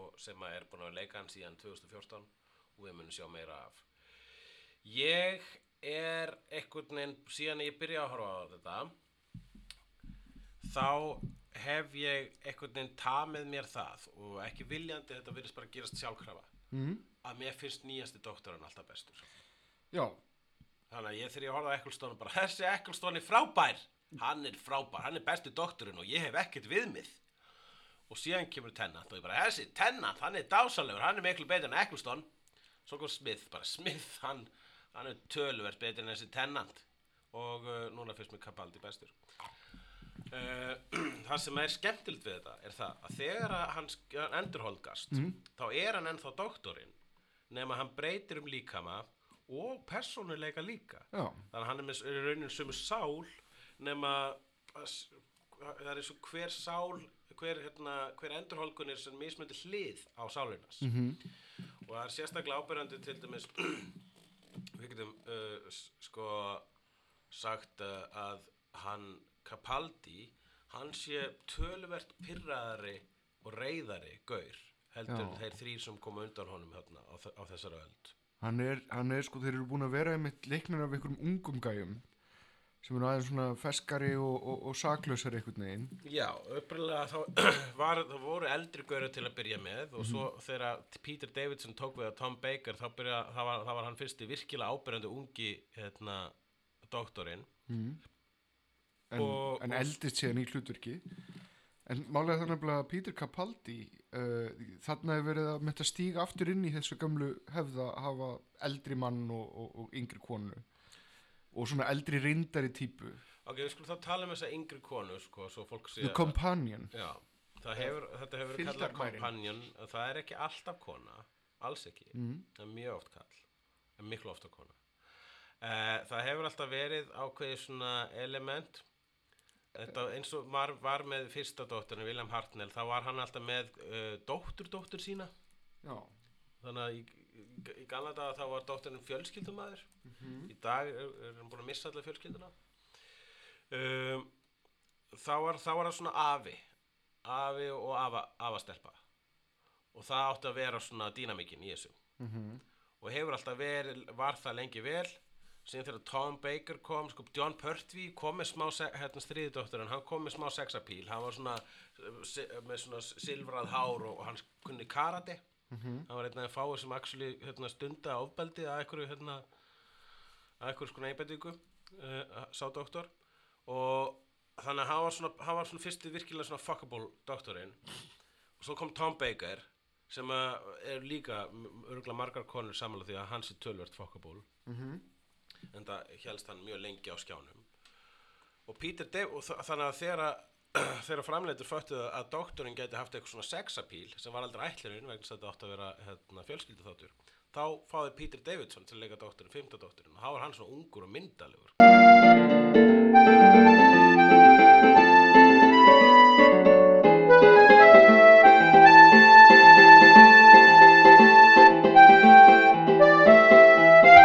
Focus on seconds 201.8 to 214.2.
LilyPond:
<<
  \new Staff \with { instrumentName = "Accordion" } { \time 4/4 \key a \minor \tempo 4 = 116 f''4 r4. g''4 a''8~ | a''8 g''4. a''4. b''8~ | b''4 r4. b'8 gis''8 e''8~ | e''8. g''8. a''2~ a''8~ |
a''2. r8 g''8~ | g''4 r8 d''8 e''4. f''16 g''16 | }
  \new Staff \with { instrumentName = "Nylon-string guitar" } { \time 4/4 \key a \minor << { <f bes d'>8. <f bes d'>8 <f bes d'>8 <bes e' a'>4 <bes e' a'>8 <bes e' a'>8 <c' e' a'>16~ | <c' e' a'>8. <c' e' a'>8 <c' e' a'>8 <c' e' a'>16 <c' e' a'>8. <c' e' a'>8 <c' e' a'>8 <d' a' cis''>16~ | <d' a' cis''>8. <d' a' cis''>8 <d' a' cis''>8. <d' gis' c''>8 r16 <d' gis' c''>8 <d' gis' c''>8 <e' g' c''>16~ | <e' g' c''>8. <e' g' c''>8 <e' g' c''>8. <e' g' c''>8 r16 <e' g' c''>8 <e' g' c''>8 <e' g' c''>16 |
<e' g' c''>8 r16 <e' g' c''>8 <e' g' c''>8 <e' g' c''>16 <e' g' c''>8 r16 <e' g' c''>8 <e' g' c''>8 <e' g' c''>16~ | <e' g' c''>8 <e' g' c''>8 r16 <e' g' c''>8. <e' g' c''>8 <e' g' c''>8. r16 <e' g' c''>8 | } \\ { g,4 d4 c4 g,4 | f4 c4 f4 c4 | b4 fis4 e4 b,4 | a4 e4 a4 e4 |
a4 e4 a4 e4 | a4 e4 a4 e4 | } >> }
>>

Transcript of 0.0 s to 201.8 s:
sem að er búin að leika hann síðan 2014 og við munum sjá meira af. Ég er einhvern veginn, síðan ég byrja að horfa á þetta þá hef ég einhvern veginn tamið mér það og ekki viljandi þetta virðist bara gerast sjálfkrafa mm. að mér finnst nýjasti doktorinn alltaf bestur Já, þannig að ég þegar ég horfði á Ecclestone bara þessi Ecclestone er frábær. Hann er frábær, hann er besti doktorinn og ég hef ekkert viðmið. Og síðan kemur Tennant og ég bara þessi Tennant, hann er dásalegur, hann er miklu betur en Ecclestone. Svo kom Smith, bara Smith hann, hann er töluvert betur en þessi Tennant. Og uh, núna finnst mér Capaldi bestur. Uh, það sem er skemmtilegt við þetta er það að þegar hann, hann endurholdgast þá er hann ennþá doktorinn nema hann breytir um líkama og persónuleika líka Já. þannig að hann er með er raunin sömu sál nema það er eins og hver sál hver, hérna, hver endurholgun er sem mismöndi hlið á sálinas -hmm. og það er sérstaklega ábyrjandi til dæmis við getum uh, sko sagt uh, að hann Capaldi hann sé töluvert pyrraðari og reyðari gaur heldur Já. þeir þrýr sem koma undan honum hérna á, á þessara öld hann er, hann er sko, þeir eru búin að vera einmitt leiknir af einhverjum ungum gæjum sem eru aðeins svona feskari og, og, og saklausari einhvern veginn. Já, upprænlega þá var, það voru eldri gaurið til að byrja með og svo þegar Peter Davidson tók við að Tom Baker þá, byrja, það, var, það var hann fyrsti virkilega ábyrjandi ungi hérna, doktorinn En, Og- en og- eldist síðan í hlutverki. En málega þannig að Peter Capaldi, uh, þarna hefur verið að mynda stíga aftur inn í þessu gamlu hefða að hafa eldri mann og, og, og yngri konu og svona eldri reyndari típu. Ok, við skulum þá tala um þessa yngri konu sko, svo fólk sé The Companion. Já, hefur, þetta hefur verið kallað companion það er ekki alltaf kona, alls ekki Mm. það er mjög oft kall það er miklu ofta kona uh, það hefur alltaf verið ákveðið svona element þetta eins og var, var með fyrsta dótturinn William Hartnell, þá var hann alltaf með uh, dóttur dóttur sína. Já. þannig að í, í, gamla daga þá var dótturinn fjölskyldumæður. Í dag er, er hann búin að missa allar fjölskylduna. Um, þá, var, það svona afi. Afi og afa, afastelpa. Og það átti að vera svona dýnamikinn í þessu. Mhm. og hefur alltaf verið, var það lengi vel síðan þegar Tom Baker kom sko, John Pertwee kom með smá hérna stríðidótturinn, hann kom með smá sexapíl. Hann var svona eh, með svona silfrað hár og, og hann kunni karate. Hann var einn af þeim fáið sem actually hérna, stunda ofbeldi að einhverju hérna, að einhverju sko einbendingu uh, sá doktor. Og þannig að hann var svona, hann var svona fyrsti virkilega svona fuckable doktorinn. Og svo kom Tom Baker sem að er líka örgulega margar konur samanlega því að hans er tölvert fuckable. Mhm. En það helst hann mjög lengi á skjánum. Og Peter Dav og þa- þannig að þegar að þegar framleitur föttuð að doktorinn geti haft eitthvað svona sexapíl sem var aldrei ætlurinn vegna þess að þetta átti að vera hérna, fjölskylduþáttur þá fáði Peter Davidson til að leika doktorinn, fymta doktorinn og þá var hann svona ungur og myndalegur.